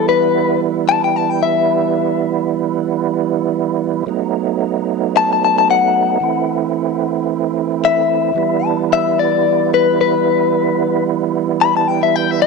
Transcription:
0.00 4.03 E3 medium
0.00 4.04 G3 medium
0.00 4.04 B3 medium
0.00 4.05 E4 medium
0.09 0.59 B4 medium
0.89 1.02 A5 loud
1.04 1.16 G5 medium
1.16 1.30 A5 medium
1.30 1.41 G5 medium
1.43 2.98 E5 medium
4.06 6.18 F#3 medium
4.06 6.18 A3 medium
4.06 6.19 B3 medium
4.06 6.19 D#4 medium
5.17 5.30 A5 loud
5.33 5.43 A5 medium
5.45 5.57 A5 medium
5.58 5.70 A5 medium
5.71 7.27 F#5 medium
6.20 8.32 E3 medium
6.20 8.33 A3 medium
6.20 8.33 C4 medium
6.20 8.33 E4 medium
7.85 8.65 E5 medium
8.34 12.47 E3 medium
8.34 12.47 G3 medium
8.34 12.47 B3 medium
8.34 12.47 E4 medium
8.65 8.91 A5 medium
8.93 9.18 E5 medium
9.19 9.70 D5 medium
9.74 9.99 B4 medium
10.01 11.03 B4 medium
11.61 11.74 B5 medium
11.77 11.88 A5 medium
11.88 12.01 G5 medium
12.03 12.16 E5 medium
12.16 12.31 G5 medium
12.31 12.41 E5 medium
12.42 12.47 E5 medium

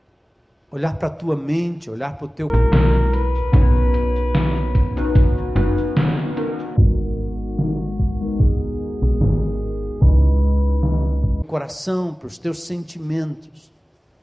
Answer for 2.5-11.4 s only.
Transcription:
2.50 2.65 A#1 medium
2.50 3.10 G#3 medium
2.50 3.10 C#4 medium
2.50 3.11 E4 medium
2.50 3.11 F#4 medium
2.50 3.11 A#4 loud
2.50 3.15 A#4 loud
2.50 cabasa medium
2.72 3.42 B1 loud
2.72 snare loud
2.72 closed hi-hat medium
2.72 cabasa medium
2.95 cabasa soft
3.13 5.56 B4 loud
3.13 closed hi-hat medium
3.35 cabasa medium
3.52 5.17 B1 medium
3.52 4.91 B3 medium
3.52 4.91 C#4 medium
3.52 4.92 D#4 medium
3.52 4.92 F#4 medium
3.52 4.92 C#5 loud
3.52 kick loud
3.52 closed hi-hat medium
3.52 cabasa soft
3.76 cabasa soft
3.94 closed hi-hat medium
4.16 cabasa medium
4.35 snare loud
4.35 closed hi-hat medium
4.35 cabasa soft
4.57 cabasa soft
4.75 kick medium
4.75 closed hi-hat medium
4.97 5.51 B3 loud
4.97 5.52 C#4 medium
4.97 5.52 D#4 medium
4.97 5.52 F#4 loud
4.97 5.52 B4 loud
4.97 closed hi-hat soft
4.97 cabasa medium
5.15 5.29 F#1 medium
5.15 kick loud
5.15 closed hi-hat medium
5.15 cabasa medium
5.38 cabasa soft
5.55 5.70 F#1 loud
5.55 5.80 B3 loud
5.55 5.80 C#4 medium
5.55 5.80 D#4 medium
5.55 5.80 F#4 medium
5.55 5.80 B4 loud
5.55 closed hi-hat medium
5.78 cabasa medium
5.97 snare loud
5.97 closed hi-hat medium
5.97 cabasa medium
6.19 cabasa soft
6.36 6.73 B3 medium
6.36 6.73 C#4 medium
6.36 6.73 D#4 medium
6.36 6.73 F#4 medium
6.36 6.74 A#4 medium
6.36 closed hi-hat medium
6.59 cabasa medium
6.76 8.41 G#1 medium
6.76 8.15 G#3 medium
6.76 8.16 B3 medium
6.76 8.16 D#4 medium
6.76 8.42 F#4 medium
6.76 8.16 F#4 medium
6.76 8.17 A#4 medium
6.76 kick loud
7.58 snare loud
7.99 kick medium
8.20 9.97 G#3 medium
8.20 9.97 B3 medium
8.20 9.98 D#4 medium
8.20 9.98 F#4 medium
8.20 9.98 A#4 medium
8.40 8.89 D#2 medium
8.40 10.04 G#4 medium
8.40 kick loud
9.02 9.14 B1 medium
9.21 9.91 G#1 medium
9.21 snare loud
10.01 11.43 C#2 medium
10.01 11.40 G#3 medium
10.01 11.40 C#4 medium
10.01 11.40 D#4 medium
10.01 11.41 E4 medium
10.01 11.38 B4 loud
10.01 11.41 D#5 medium
10.01 kick loud
10.83 snare loud
11.24 kick medium

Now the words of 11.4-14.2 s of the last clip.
coração, para os teus sentimentos.